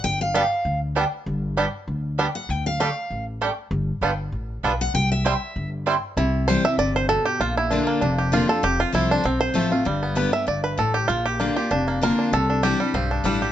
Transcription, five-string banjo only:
0.34 0.42 G3 medium
0.34 0.42 B3 medium
0.34 0.42 D4 medium
0.96 1.03 G3 medium
0.96 1.03 B3 medium
0.96 1.04 D4 medium
1.57 1.64 G3 medium
1.57 1.65 B3 medium
1.57 1.65 D4 medium
2.19 2.26 G3 medium
2.19 2.26 B3 medium
2.19 2.26 D4 medium
2.80 2.87 G3 medium
2.80 2.83 D4 medium
3.42 3.48 G3 medium
3.42 3.44 D4 medium
4.03 4.10 G3 medium
4.03 4.10 B3 medium
4.03 4.10 D4 medium
4.64 4.71 G3 medium
4.64 4.71 B3 medium
4.64 4.71 D4 medium
5.26 5.33 G3 medium
5.26 5.33 C4 medium
5.26 5.33 E4 medium
5.87 5.94 G3 medium
5.87 5.94 C4 medium
5.87 5.94 E4 medium
6.17 6.61 E4 medium
6.48 6.65 C5 medium
6.65 6.78 E5 loud
6.79 6.96 D5 loud
6.96 7.08 C5 medium
7.09 7.26 A4 medium
7.25 7.40 G4 medium
7.41 7.57 F4 medium
7.57 7.86 E4 medium
7.71 8.00 D4 medium
7.87 8.29 A#3 medium
8.01 8.45 D4 medium
8.18 8.60 G4 medium
8.33 8.49 F4 medium
8.49 8.64 A4 medium
8.64 8.80 G4 loud
8.80 8.94 F4 medium
8.95 9.10 E4 medium
9.11 9.24 D4 medium
9.25 9.40 C4 medium
9.41 9.69 C5 loud
9.55 9.86 A3 medium
9.72 9.86 F4 medium
9.86 10.30 G3 medium
10.03 10.45 B3 medium
10.17 10.32 B4 medium
10.33 10.47 E5 loud
10.48 10.63 D5 loud
10.64 10.79 B4 medium
10.79 10.96 A4 medium
10.94 11.09 G4 medium
11.08 11.26 F4 medium
11.26 11.54 G4 medium
11.40 11.84 A#3 medium
11.56 11.99 G4 medium
11.71 12.18 D4 medium
11.88 12.30 A#3 medium
12.03 12.31 A#4 loud
12.19 12.49 D4 medium
12.34 12.65 A4 loud
12.50 12.92 D4 medium
12.63 13.37 G4 medium
12.80 13.25 G3 medium
12.95 13.38 C4 medium
13.11 13.51 D4 medium
13.25 13.51 G3 medium
13.42 13.51 G4 medium

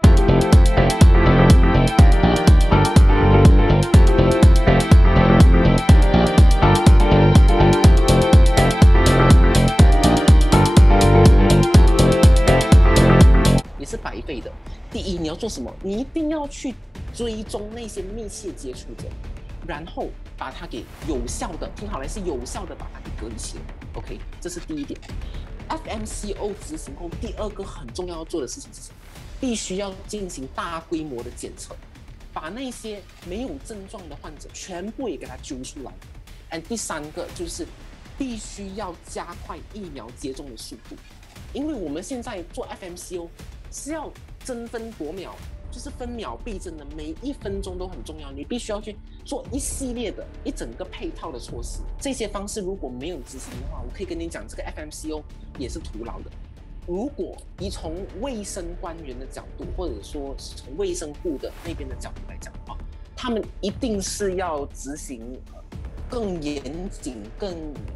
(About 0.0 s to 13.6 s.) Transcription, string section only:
0.04 1.97 E4 medium
0.04 1.97 A4 medium
0.04 3.90 G5 medium
1.99 2.72 D#3 medium
1.99 2.71 D5 medium
2.72 3.93 F4 medium
2.72 3.93 A#4 medium
3.93 5.87 E4 medium
3.93 5.87 A4 medium
3.93 13.63 G5 medium
5.89 6.61 D#3 medium
5.89 6.62 D5 medium
6.62 7.83 F4 medium
6.62 7.83 A#4 medium
7.84 9.77 E4 medium
7.84 9.77 A4 medium
9.80 10.52 D#3 medium
9.80 10.52 D5 medium
10.52 11.73 F4 medium
10.52 11.73 A#4 medium
11.74 13.63 E4 medium
11.74 13.63 A4 medium

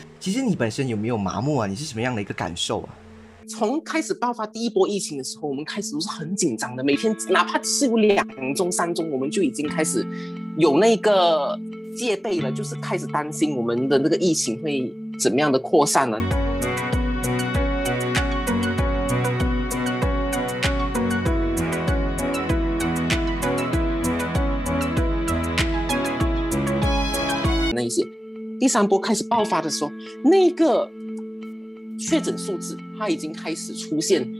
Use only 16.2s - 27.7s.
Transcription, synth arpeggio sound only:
16.31 16.38 B4 medium
16.77 16.85 B4 medium
16.92 16.97 F#5 medium
17.39 17.44 F#6 medium
17.55 17.62 B4 medium
17.86 17.93 F#5 medium
18.16 18.21 F#5 medium
18.31 18.39 C#6 medium
18.47 18.58 B4 medium
18.63 18.70 F#6 medium
18.78 18.86 B4 medium
19.24 19.32 B4 medium
19.40 19.45 F#5 medium
19.86 19.91 F#6 medium
20.02 20.09 B4 medium
20.33 20.40 F#5 medium
20.64 20.68 F#5 medium
20.79 20.87 C#6 medium
20.95 21.06 B4 medium
21.11 21.18 F#6 medium
21.25 21.33 B4 medium
21.72 21.80 B4 medium
21.88 21.92 F#5 medium
22.34 22.38 E6 medium
22.49 22.57 B4 medium
22.81 22.88 F#5 medium
23.12 23.16 F#5 medium
23.27 23.34 B5 medium
23.43 23.54 B4 medium
23.58 23.65 E6 medium
23.73 23.81 B4 medium
24.20 24.27 B4 medium
24.35 24.39 F#5 medium
24.81 24.86 E6 medium
24.97 25.04 B4 medium
25.28 25.39 E5 medium
25.58 25.63 B5 medium
25.74 25.79 G#5 medium
25.89 25.97 G#5 loud
26.05 26.09 G#5 medium
26.20 26.28 C#5 medium
26.67 26.74 C#5 medium
26.82 26.87 G#5 medium
27.29 27.33 G6 medium
27.44 27.52 C#5 medium

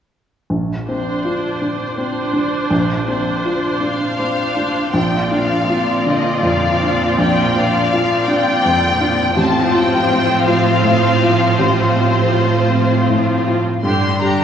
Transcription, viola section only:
0.87 1.96 D4 soft
0.87 1.96 C5 soft
1.98 3.05 D4 soft
1.98 3.05 C5 soft
3.07 4.16 D4 soft
3.07 4.16 C5 soft
4.18 4.93 D4 soft
4.18 4.93 C5 soft
4.96 9.34 F3 soft
4.96 9.34 C4 soft
9.36 13.60 F3 soft
9.36 13.60 C4 medium
13.84 14.20 D3 soft
13.84 14.20 D4 soft
14.21 14.44 D3 soft
14.21 14.44 D4 soft

